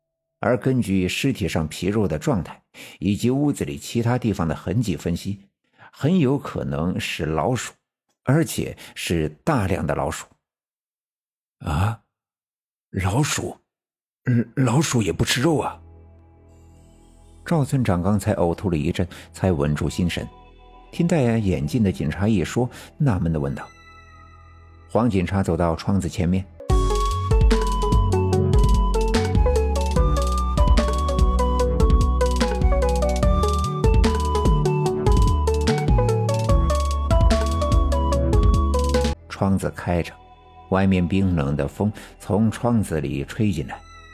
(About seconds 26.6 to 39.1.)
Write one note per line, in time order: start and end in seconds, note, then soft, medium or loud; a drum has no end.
26.70 27.12 F#1 loud
26.70 26.87 A1 loud
26.70 26.87 G#2 loud
26.70 26.87 C#3 loud
26.70 29.93 C#3 medium
26.70 29.93 F#3 medium
26.70 29.93 A3 medium
26.70 26.86 F#4 loud
26.70 36.45 F#4 loud
26.70 27.27 C#6 loud
26.70 kick loud
26.70 closed hi-hat medium
26.70 crash loud
26.90 27.28 G#4 medium
26.90 closed hi-hat medium
26.95 closed hi-hat medium
27.00 closed hi-hat medium
27.05 closed hi-hat medium
27.11 27.30 F#2 loud
27.11 closed hi-hat medium
27.31 27.41 F#1 loud
27.31 27.48 A4 medium
27.31 27.50 A5 medium
27.31 kick medium
27.31 closed hi-hat medium
27.41 27.90 F#1 loud
27.41 kick loud
27.51 27.80 A4 medium
27.51 28.09 B5 loud
27.51 snare loud
27.51 clap medium
27.51 closed hi-hat soft
27.56 closed hi-hat medium
27.62 cross-stick loud
27.62 closed hi-hat medium
27.67 closed hi-hat medium
27.72 closed hi-hat medium
27.82 28.11 G#4 medium
27.82 closed hi-hat medium
27.92 28.51 F#2 loud
27.92 kick loud
27.92 closed hi-hat medium
28.12 28.29 F#4 medium
28.12 28.32 A5 medium
28.12 closed hi-hat medium
28.32 28.50 A1 loud
28.32 28.50 G#2 loud
28.32 28.50 C#3 loud
28.32 28.49 F#4 medium
28.32 closed hi-hat medium
28.53 28.63 F#1 loud
28.53 28.92 G#4 medium
28.53 28.92 B5 medium
28.53 kick loud
28.53 closed hi-hat medium
28.58 closed hi-hat medium
28.64 28.73 A1 loud
28.64 kick loud
28.64 closed hi-hat medium
28.69 closed hi-hat medium
28.74 29.16 F#1 loud
28.74 closed hi-hat medium
28.94 29.11 A4 medium
28.94 29.14 A5 medium
28.94 closed hi-hat medium
29.01 closed hi-hat medium
29.08 closed hi-hat soft
29.14 29.34 F#2 loud
29.14 29.44 A4 medium
29.14 29.34 F#5 medium
29.14 snare loud
29.14 clap medium
29.14 closed hi-hat soft
29.25 cross-stick loud
29.25 closed hi-hat medium
29.35 29.94 C#2 loud
29.35 29.73 G#5 medium
29.35 kick loud
29.46 29.54 B4 medium
29.56 29.72 A4 medium
29.56 closed hi-hat medium
29.76 29.92 C#5 medium
29.76 29.95 A5 medium
29.76 closed hi-hat medium
29.76 open hi-hat medium
29.81 closed hi-hat medium
29.86 closed hi-hat medium
29.91 closed hi-hat soft
29.96 30.55 B1 loud
29.96 30.14 B1 loud
29.96 30.14 F#2 loud
29.96 33.19 D3 medium
29.96 30.14 D3 loud
29.96 36.45 F#3 medium
29.96 33.19 B3 medium
29.96 30.13 B4 loud
29.96 30.54 D6 loud
29.96 kick loud
29.96 closed hi-hat medium
30.17 30.55 C#5 medium
30.17 closed hi-hat medium
30.22 closed hi-hat medium
30.27 closed hi-hat medium
30.32 closed hi-hat medium
30.38 closed hi-hat medium
30.57 30.67 B1 loud
30.57 30.74 D5 medium
30.57 30.77 B5 medium
30.57 kick medium
30.57 closed hi-hat medium
30.68 31.00 B1 loud
30.68 kick loud
30.78 31.07 D5 medium
30.78 31.35 C#6 medium
30.78 snare loud
30.78 clap medium
30.78 closed hi-hat soft
30.83 closed hi-hat medium
30.88 cross-stick loud
30.88 closed hi-hat medium
30.93 closed hi-hat medium
30.98 31.10 D2 loud
30.98 closed hi-hat medium
31.08 31.18 B1 loud
31.08 31.37 C#5 medium
31.08 closed hi-hat medium
31.19 31.77 B1 loud
31.19 kick loud
31.19 closed hi-hat medium
31.39 31.56 B4 medium
31.39 31.58 B5 medium
31.39 closed hi-hat medium
31.59 31.77 B1 medium
31.59 31.77 F#2 medium
31.59 31.77 D3 loud
31.59 31.76 B4 medium
31.59 closed hi-hat medium
31.80 31.90 B1 loud
31.80 32.18 A4 medium
31.80 32.18 C#6 medium
31.80 kick loud
31.80 closed hi-hat medium
31.90 32.00 B1 loud
31.90 kick loud
32.00 32.43 B1 loud
32.00 closed hi-hat medium
32.21 32.37 B4 medium
32.21 32.40 B5 medium
32.21 closed hi-hat medium
32.26 closed hi-hat medium
32.31 closed hi-hat medium
32.36 closed hi-hat medium
32.41 32.53 A1 loud
32.41 32.70 B4 medium
32.41 32.60 G#5 medium
32.41 snare loud
32.41 clap medium
32.41 closed hi-hat medium
32.48 32.61 B1 loud
32.48 cross-stick loud
32.48 closed hi-hat medium
32.55 closed hi-hat soft
32.62 33.20 B1 loud
32.62 32.81 F#5 medium
32.62 kick loud
32.72 32.80 C#5 medium
32.82 32.99 B4 medium
32.82 33.01 G#5 medium
32.82 closed hi-hat soft
32.89 closed hi-hat medium
32.96 closed hi-hat medium
33.02 33.19 D5 medium
33.02 33.22 F#5 medium
33.02 closed hi-hat soft
33.02 open hi-hat medium
33.09 closed hi-hat medium
33.16 closed hi-hat medium
33.23 33.40 A1 loud
33.23 33.65 D2 loud
33.23 33.40 F#2 loud
33.23 33.40 D3 loud
33.23 36.46 D3 medium
33.23 36.46 A3 medium
33.23 33.39 D5 loud
33.23 33.81 D6 loud
33.23 kick loud
33.23 closed hi-hat medium
33.43 33.81 G#4 medium
33.43 closed hi-hat loud
33.48 closed hi-hat medium
33.53 closed hi-hat medium
33.59 closed hi-hat medium
33.64 33.83 D3 loud
33.64 closed hi-hat medium
33.84 33.94 D2 loud
33.84 34.00 A4 medium
33.84 34.04 A5 medium
33.84 kick medium
33.84 closed hi-hat medium
33.94 34.43 D2 loud
33.94 kick loud
34.04 34.33 A4 medium
34.04 34.62 B5 medium
34.04 snare loud
34.04 clap medium
34.04 closed hi-hat soft
34.10 closed hi-hat medium
34.15 cross-stick medium
34.15 closed hi-hat medium
34.20 closed hi-hat medium
34.25 closed hi-hat medium
34.35 34.64 G#4 medium
34.35 closed hi-hat medium
34.45 35.04 D3 loud
34.45 kick loud
34.45 closed hi-hat medium
34.65 34.82 F#4 medium
34.65 34.85 A5 medium
34.65 closed hi-hat medium
34.85 35.03 A1 loud
34.85 35.03 F#2 loud
34.85 35.03 D3 loud
34.85 35.02 F#4 medium
34.85 closed hi-hat medium
35.06 35.16 D2 loud
35.06 35.45 G#4 medium
35.06 35.45 B5 medium
35.06 kick loud
35.06 closed hi-hat medium
35.12 closed hi-hat medium
35.17 35.26 F#2 loud
35.17 kick loud
35.17 closed hi-hat medium
35.22 closed hi-hat medium
35.27 35.69 D2 loud
35.27 closed hi-hat medium
35.47 35.64 A4 medium
35.47 35.67 A5 medium
35.47 closed hi-hat medium
35.54 closed hi-hat medium
35.61 closed hi-hat soft
35.68 35.87 D3 loud
35.68 35.97 A4 medium
35.68 35.87 F#5 medium
35.68 snare loud
35.68 clap medium
35.68 closed hi-hat soft
35.78 cross-stick loud
35.78 closed hi-hat medium
35.88 36.47 A2 loud
35.88 36.26 G#5 medium
35.88 kick loud
35.98 36.07 B4 medium
36.08 36.25 A4 medium
36.08 closed hi-hat medium
36.29 36.45 C#5 medium
36.29 36.48 A5 medium
36.29 closed hi-hat medium
36.29 open hi-hat medium
36.34 closed hi-hat medium
36.39 closed hi-hat medium
36.44 closed hi-hat soft
36.49 36.67 C#2 medium
36.49 37.08 C#2 loud
36.49 36.67 B2 loud
36.49 39.14 C#3 medium
36.49 36.67 E3 loud
36.49 39.14 G#3 medium
36.49 39.14 B3 medium
36.49 39.14 E4 loud
36.49 36.65 C#5 loud
36.49 37.07 C#6 loud
36.49 kick loud
36.49 closed hi-hat medium
36.70 37.08 D5 medium
36.70 closed hi-hat medium
36.75 closed hi-hat medium
36.80 closed hi-hat medium
36.85 closed hi-hat medium
36.91 closed hi-hat medium
37.11 37.20 C#2 loud
37.11 37.27 E5 medium
37.11 37.30 B5 medium
37.11 kick medium
37.11 closed hi-hat medium
37.21 37.53 C#2 loud
37.21 kick loud
37.31 37.60 E5 medium
37.31 37.89 C#6 medium
37.31 snare loud
37.31 clap medium
37.31 closed hi-hat soft
37.36 closed hi-hat medium
37.41 cross-stick loud
37.41 closed hi-hat medium
37.46 closed hi-hat medium
37.51 37.63 E2 loud
37.51 closed hi-hat medium
37.61 37.71 C#2 loud
37.61 37.90 D5 medium
37.61 closed hi-hat medium
37.72 38.31 C#2 loud
37.72 kick loud
37.72 closed hi-hat medium
37.92 38.09 C#5 medium
37.92 38.12 B5 medium
37.92 closed hi-hat medium
38.12 38.30 C#2 loud
38.12 38.30 B2 loud
38.12 38.30 E3 loud
38.12 38.29 C#5 medium
38.12 closed hi-hat medium
38.33 38.43 C#2 loud
38.33 38.71 G#4 medium
38.33 38.72 C#6 medium
38.33 kick loud
38.33 closed hi-hat medium
38.43 38.53 C#2 loud
38.43 kick loud
38.53 39.14 C#2 loud
38.53 closed hi-hat medium
38.74 38.91 B4 medium
38.74 38.93 B5 medium
38.74 closed hi-hat medium
38.79 closed hi-hat medium
38.84 closed hi-hat medium
38.89 closed hi-hat medium
38.94 39.14 B4 medium
38.94 39.14 G#5 medium
38.94 snare medium
38.94 closed hi-hat medium
39.01 snare medium
39.01 closed hi-hat medium
39.08 closed hi-hat soft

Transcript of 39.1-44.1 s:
窗子开着，外面冰冷的风从窗子里吹进来，